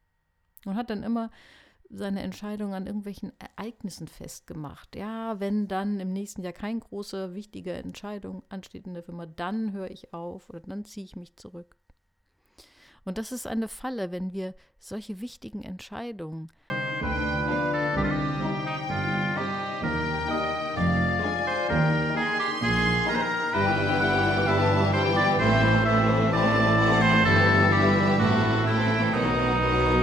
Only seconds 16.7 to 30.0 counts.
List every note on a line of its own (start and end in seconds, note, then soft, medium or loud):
16.70 17.05 C3 medium
16.70 16.91 D#3 medium
16.70 16.91 C4 medium
16.70 16.86 D#4 soft
16.70 16.91 D#4 medium
16.70 16.91 G4 medium
16.70 17.05 G4 soft
16.70 17.02 C5 medium
16.70 17.05 C5 soft
16.70 17.05 D#5 soft
16.87 17.05 D#4 soft
17.03 17.40 D2 medium
17.03 17.99 D3 medium
17.03 17.72 B4 medium
17.03 17.47 G5 medium
17.18 17.80 D4 soft
17.34 17.99 F4 soft
17.50 17.85 F3 medium
17.50 17.85 B3 medium
17.50 17.85 D4 medium
17.50 17.85 F4 medium
17.50 17.99 D5 soft
17.50 17.97 F5 medium
17.65 17.99 B4 medium
17.73 17.96 A4 medium
17.81 17.99 D4 soft
17.96 18.34 C2 medium
17.96 19.85 C3 medium
17.96 18.05 G4 medium
17.96 18.44 D#5 medium
18.04 18.12 F4 medium
18.11 18.73 D#4 soft
18.11 18.66 G4 medium
18.28 19.20 G4 soft
18.43 18.78 G3 medium
18.43 18.78 C4 medium
18.43 18.79 D#4 medium
18.43 19.36 D#5 medium
18.43 19.37 G5 medium
18.59 19.51 C5 soft
18.67 18.77 D#4 medium
18.74 19.05 D#4 medium
18.90 19.27 G1 medium
18.90 19.28 G2 medium
18.90 20.78 G3 soft
18.90 19.38 F4 medium
19.06 19.67 D#4 soft
19.21 20.13 G4 soft
19.37 19.72 G3 medium
19.37 19.72 C4 medium
19.37 19.72 D#4 medium
19.37 19.83 G4 medium
19.37 20.29 D#5 soft
19.37 19.84 D#5 medium
19.53 19.85 C5 soft
19.68 19.98 D#4 soft
19.83 20.20 D#2 medium
19.83 20.21 D#2 medium
19.83 20.78 D#3 medium
19.83 20.29 A#4 medium
19.83 20.75 G5 medium
19.99 20.60 D#4 soft
20.14 20.78 G4 soft
20.30 20.65 G3 medium
20.30 20.65 A#3 medium
20.30 20.65 D#4 medium
20.30 20.65 G4 medium
20.30 20.78 D#5 medium
20.30 20.76 D#5 medium
20.45 20.78 A#4 medium
20.61 20.78 D#4 medium
20.76 21.13 F1 medium
20.76 21.14 F1 medium
20.76 21.14 F2 medium
20.76 21.72 F3 medium
20.76 21.45 D5 medium
20.76 21.24 F5 medium
20.92 21.53 F4 soft
21.08 21.72 G#4 soft
21.23 21.58 G#3 medium
21.23 21.58 D4 medium
21.23 21.58 F4 medium
21.23 21.72 F5 medium
21.23 21.70 G#5 medium
21.39 21.72 D5 medium
21.47 21.69 C5 medium
21.54 21.72 F4 soft
21.69 22.07 D#2 medium
21.69 23.56 D#3 medium
21.69 22.15 A#4 medium
21.69 22.15 G5 medium
21.85 22.46 D#4 soft
22.01 22.92 G4 medium
22.15 22.51 D#3 medium
22.15 22.51 A#3 medium
22.15 22.50 D#4 medium
22.15 22.50 G4 medium
22.15 22.39 G#4 medium
22.15 23.07 D#5 medium
22.15 23.07 C6 medium
22.32 23.23 A#4 medium
22.39 22.50 G4 medium
22.47 22.77 D#4 medium
22.62 22.99 A#1 medium
22.62 22.99 A#2 medium
22.62 23.57 A#3 medium
22.62 23.08 G#4 medium
22.78 23.38 D#4 medium
22.94 24.15 G4 medium
23.08 23.43 D#3 medium
23.08 23.43 A#3 medium
23.08 23.43 D#4 medium
23.08 23.42 G4 medium
23.08 23.17 A#4 medium
23.08 23.57 D#5 medium
23.08 23.55 A#5 medium
23.15 23.23 C5 medium
23.22 23.56 A#4 loud
23.22 23.57 A#4 medium
23.39 23.56 D#4 medium
23.54 25.35 G1 medium
23.54 25.36 G1 medium
23.54 24.46 G2 medium
23.54 25.35 G2 medium
23.54 23.66 G3 medium
23.54 23.65 E4 medium
23.54 24.00 B4 medium
23.54 24.45 G5 medium
23.66 23.78 E3 medium
23.66 23.78 B3 medium
23.66 23.78 G4 medium
23.78 23.90 G3 medium
23.78 23.89 E4 medium
23.85 24.77 E4 medium
23.89 24.01 E3 medium
23.89 24.01 B3 medium
23.89 24.01 G4 medium
24.00 24.12 G3 medium
24.00 24.13 E4 medium
24.00 24.92 B4 medium
24.00 24.49 F#5 loud
24.13 24.24 E3 medium
24.13 24.24 B3 medium
24.13 24.24 G4 medium
24.13 25.08 G4 medium
24.25 24.36 G3 medium
24.25 24.36 E4 medium
24.31 25.23 B3 medium
24.36 24.47 E3 medium
24.36 24.47 B3 medium
24.36 24.47 G4 medium
24.47 25.41 G2 medium
24.47 24.58 G3 medium
24.47 24.58 E4 medium
24.47 24.92 E5 medium
24.47 24.93 A5 medium
24.59 24.70 E3 medium
24.59 25.41 G3 medium
24.59 24.71 B3 medium
24.59 24.71 G4 medium
24.71 24.82 G3 medium
24.71 24.82 E4 medium
24.78 24.93 E3 medium
24.78 25.69 E4 medium
24.83 24.94 B3 medium
24.83 24.94 G4 medium
24.93 25.04 G3 medium
24.93 25.05 E4 medium
24.93 25.41 B4 medium
24.93 25.03 C5 medium
24.93 25.38 G5 medium
25.05 25.17 E3 medium
25.05 25.17 B3 medium
25.05 25.17 G4 medium
25.05 25.41 G4 medium
25.16 25.28 G3 medium
25.16 25.29 E4 medium
25.16 25.27 D5 loud
25.24 25.38 E3 medium
25.24 25.41 B3 medium
25.29 25.40 B3 medium
25.29 25.40 G4 medium
25.39 27.22 A1 medium
25.39 27.27 A2 medium
25.39 27.22 A2 medium
25.39 25.50 E3 medium
25.39 25.50 A3 medium
25.39 25.51 C4 medium
25.39 25.51 E4 medium
25.39 25.85 C5 loud
25.39 25.85 E5 medium
25.51 25.61 E3 medium
25.51 25.61 A3 medium
25.51 25.63 A3 medium
25.51 26.16 A3 medium
25.51 25.63 C4 medium
25.62 25.73 E3 medium
25.62 25.73 A3 medium
25.62 25.74 C4 medium
25.62 25.75 E4 medium
25.70 26.62 E4 medium
25.74 25.84 E3 medium
25.74 25.84 A3 medium
25.74 25.86 A3 medium
25.74 25.86 C4 medium
25.85 25.96 E3 medium
25.85 25.96 A3 medium
25.85 25.97 C4 medium
25.85 25.97 E4 medium
25.85 26.77 A4 medium
25.85 26.31 C5 medium
25.85 26.31 E5 loud
25.97 26.07 E3 medium
25.97 26.07 A3 medium
25.97 26.10 A3 medium
25.97 26.08 C4 medium
26.01 26.93 C5 medium
26.09 26.19 E3 medium
26.09 26.19 A3 medium
26.09 26.20 C4 medium
26.09 26.21 E4 medium
26.17 26.31 E3 medium
26.17 26.47 A3 medium
26.17 26.31 A3 medium
26.21 26.33 A3 medium
26.21 26.32 C4 medium
26.32 26.42 E3 medium
26.32 27.27 E3 medium
26.32 26.42 A3 medium
26.32 26.43 C4 medium
26.32 26.43 E4 medium
26.32 27.03 D5 loud
26.32 26.78 A5 medium
26.43 26.54 E3 medium
26.43 26.54 A3 medium
26.43 26.56 A3 medium
26.43 26.55 C4 medium
26.48 27.08 A3 medium
26.55 26.65 E3 medium
26.55 26.65 A3 medium
26.55 26.66 C4 medium
26.55 26.67 E4 medium
26.63 26.77 E3 medium
26.63 26.77 A3 medium
26.63 26.79 A3 medium
26.63 26.78 C4 medium
26.63 27.55 E4 medium
26.78 26.89 E3 medium
26.78 26.89 A3 medium
26.78 26.89 C4 medium
26.78 26.90 E4 medium
26.78 27.27 A4 medium
26.78 27.24 F#5 medium
26.90 27.00 E3 medium
26.90 27.02 A3 medium
26.90 27.00 A3 medium
26.90 27.02 C4 medium
26.94 27.27 C5 medium
27.01 27.12 E3 medium
27.01 27.12 A3 medium
27.01 27.12 C4 medium
27.01 27.14 E4 medium
27.01 27.24 C5 loud
27.10 27.23 E3 medium
27.10 27.27 A3 medium
27.10 27.25 A3 medium
27.10 27.25 C4 medium
27.14 27.26 A3 medium
27.24 28.21 G1 medium
27.24 28.17 G1 medium
27.24 28.21 G2 medium
27.24 28.17 G2 medium
27.24 27.35 E3 medium
27.24 27.35 G3 medium
27.24 27.36 E4 medium
27.24 27.74 A4 loud
27.24 28.66 E5 medium
27.36 27.46 E3 medium
27.36 27.46 G3 medium
27.36 27.49 B3 medium
27.36 27.49 G4 medium
27.41 28.02 B3 medium
27.47 27.58 E3 medium
27.47 27.58 G3 medium
27.47 27.60 E4 medium
27.56 27.70 E3 medium
27.56 27.70 G3 medium
27.56 27.72 B3 medium
27.56 27.86 E4 medium
27.56 27.72 G4 medium
27.71 27.81 E3 medium
27.71 27.82 G3 medium
27.71 27.83 E4 medium
27.71 28.18 G4 medium
27.71 28.21 B4 medium
27.83 27.93 E3 medium
27.83 27.93 G3 medium
27.83 27.96 B3 medium
27.83 27.96 G4 medium
27.87 28.49 E4 medium
27.94 28.05 E3 medium
27.94 28.05 G3 medium
27.94 28.08 E4 medium
28.03 28.18 E3 medium
28.03 28.19 G3 medium
28.03 28.21 B3 medium
28.07 28.19 B3 medium
28.07 28.19 G4 medium
28.18 29.14 A1 medium
28.18 29.16 A2 medium
28.18 29.14 A2 medium
28.18 28.29 A3 medium
28.18 28.30 A3 medium
28.18 28.30 E4 medium
28.18 28.65 F#4 medium
28.30 28.42 E3 medium
28.30 28.42 C4 medium
28.30 28.43 C4 medium
28.30 28.43 A4 medium
28.34 28.96 A3 medium
28.41 28.54 A3 medium
28.41 28.55 A3 medium
28.41 28.55 E4 medium
28.50 28.66 E3 medium
28.50 28.66 C4 medium
28.50 29.16 E4 medium
28.54 28.66 A4 medium
28.65 28.77 A3 medium
28.65 28.78 E4 medium
28.65 29.15 E4 medium
28.65 29.16 A4 medium
28.65 29.13 G5 medium
28.77 28.89 E3 medium
28.77 28.89 C4 medium
28.77 28.90 C4 medium
28.77 28.90 A4 medium
28.81 29.16 C5 medium
28.88 29.01 A3 medium
28.88 29.02 A3 medium
28.88 29.02 E4 medium
28.97 29.13 E3 medium
28.97 29.16 A3 medium
28.97 29.13 C4 medium
29.01 29.14 C4 medium
29.01 29.14 A4 medium
29.13 30.03 B1 medium
29.13 30.03 B2 medium
29.13 29.24 D#3 medium
29.13 29.24 F#3 medium
29.13 29.24 B3 medium
29.13 29.24 D#4 medium
29.13 30.03 D#4 medium
29.13 29.57 F#5 medium
29.25 29.36 D#3 medium
29.25 29.36 F#3 medium
29.25 29.37 B3 soft
29.25 29.37 D#4 medium
29.30 29.93 B3 medium
29.37 29.48 D#3 soft
29.37 29.48 F#3 medium
29.37 29.49 B3 medium
29.37 29.49 D#4 medium
29.46 29.59 D#3 medium
29.46 29.59 F#3 medium
29.46 29.77 B4 soft
29.50 29.61 B3 medium
29.50 29.61 D#4 medium
29.61 29.72 D#3 medium
29.61 29.72 F#3 medium
29.61 29.74 B3 medium
29.61 29.73 D#4 medium
29.61 30.03 F#4 medium
29.61 30.03 F#5 medium
29.74 29.84 D#3 medium
29.74 29.84 F#3 medium
29.74 29.86 B3 medium
29.74 29.86 D#4 medium
29.78 30.03 B4 medium
29.85 29.96 D#3 medium
29.85 29.96 F#3 medium
29.85 29.98 B3 medium
29.85 29.98 D#4 medium
29.94 30.03 D#3 medium
29.94 30.03 F#3 medium
29.94 30.03 B3 medium
29.99 30.03 B3 soft
29.99 30.03 D#4 medium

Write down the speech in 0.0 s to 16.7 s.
Und hat dann immer seine Entscheidung an irgendwelchen Ereignissen festgemacht. Ja, wenn dann im nächsten Jahr keine große, wichtige Entscheidung ansteht in der Firma, dann höre ich auf oder dann ziehe ich mich zurück. Und das ist eine Falle, wenn wir solche wichtigen Entscheidungen